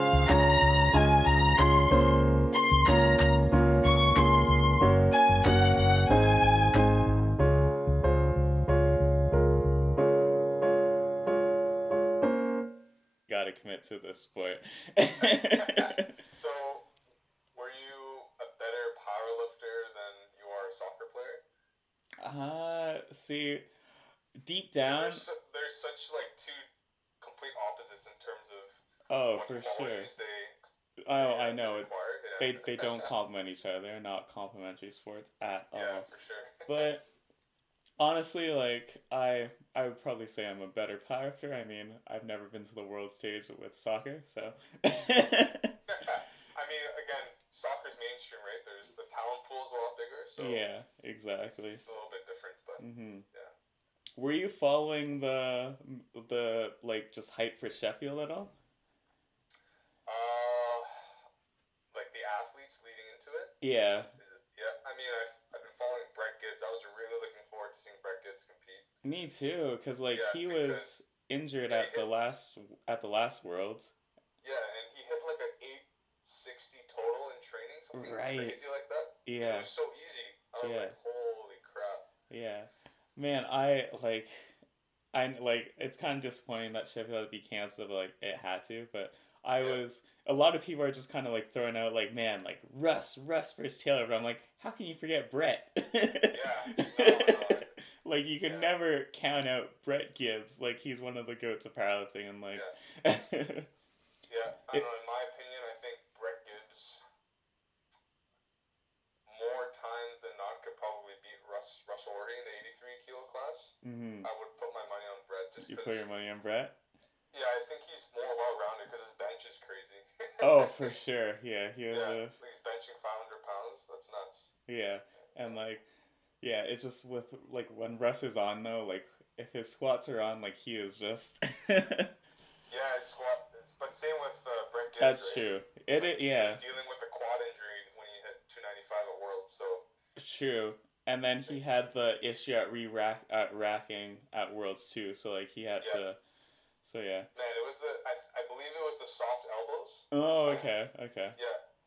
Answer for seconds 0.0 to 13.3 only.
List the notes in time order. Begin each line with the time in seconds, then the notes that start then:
Already playing: C#3 G#3 C#4 F4 C5 C#5 F5
0.13 C#2
0.29 C#2 G#3 C#4 F4 C#5 A#5, clap
0.62 C#2
0.93 C#2 G#3 C#4 F4 D#5 G#5
1.26 C#2 A#5
1.58 C#2 G#3 C#4 F4 C#5 C6, clap
1.91 C#2 C#3 A#3 C#4 F4 C5
2.55 C6
2.71 C#2
2.87 C#2 A#3 C#4 F4 C#5 A#5, clap
3.19 C#2 A#5, clap
3.52 C#2 A#3 C#4 F4 C#5
3.85 C#2 C#6
4.16 C#2 A#3 C#4 F4 G#4 C6, clap
4.48 C#2 C6
4.81 F#1 A#3 C#4 F#4 C#5
5.13 G#5
5.29 F#1
5.45 F#1 A#3 C#4 F#4 C#5 F#5, clap
5.77 F#1 F#5
6.09 G#1 G#2 G#3 C4 D#4 C5 G#5
6.42 G#1
6.74 G#1 G#3 C4 D#4 C5, clap
7.06 G#1
7.38 C#2 C#3 G#3 F4 C#5
7.87 C#2
8.03 C#2 G#3 F4 C5
8.36 C#2
8.68 C#2 G#3 F4 C#5
9.00 C#2
9.32 C#2 G#3 F4 A#4
9.64 C#2
9.97 C#3 G#3 F4 C#5
10.61 G#3 F4 C#5
11.26 G#3 F4 C#5
11.90 G#3 F4 C#5
12.22 A#3 C#4 C5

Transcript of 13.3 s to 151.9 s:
got to commit to this sport. So, were you a better powerlifter than you are a soccer player? Uh, see, deep down, There's, su- there's such like two complete opposites in terms of oh what for sure. they. Oh, they I know. They Yeah. they don't complement each other. They're not complementary sports at all. yeah, for sure. But honestly, like I I would probably say I'm a better powerlifter. I mean, I've never been to the world stage with soccer, so I mean, again, soccer's mainstream, right? There's the talent pool is a lot bigger. So yeah, exactly. it's a little bit different, but hmm yeah. Were you following the the like just hype for Sheffield at all? Uh, like the athletes leading into it. Yeah, yeah, I mean, I've, I've been following Brett Gibbs. I was really looking forward to seeing Brett Gibbs compete. me too. Cause like Yeah, he because- was injured at the last at the last Worlds. Yeah, and he hit like an 860 total in training, something Right. crazy like that. Yeah. It was so easy. I was Yeah. like, holy crap. yeah. Man, I like. I like. It's kind of disappointing that Sheffield had to be canceled. But, like it had to, but. I Yeah. was a lot of people are just kind of like throwing out like man like Russ Russ versus Taylor but I'm like how can you forget Brett Yeah, no, no. like you can Yeah. never count out Brett Gibbs like he's one of the goats of powerlifting and like Yeah, I It- don't know. In my opinion, I think Brett Gibbs more times than not could probably beat Russ Russ Orhii in the 83 kilo class. hmm I would put my money on Brett just you put your money on Brett Yeah, I think he's more well rounded because his bench is crazy. oh for sure yeah he Yeah, a he's benching 500 pounds. That's nuts. Yeah, and like, yeah, it's just with like when Russ is on though, like if his squats are on, like he is just. Yeah, his squat. But same with uh, Brett Gibbs. That's right? true. It, it yeah, He's dealing with the quad injury when he hit 295 at World. So true. And then he had the issue at re rack at racking at Worlds too, so like he had Yeah. to. So yeah. man, it was the. I, I believe it was the soft elbows. Oh okay okay. Yeah,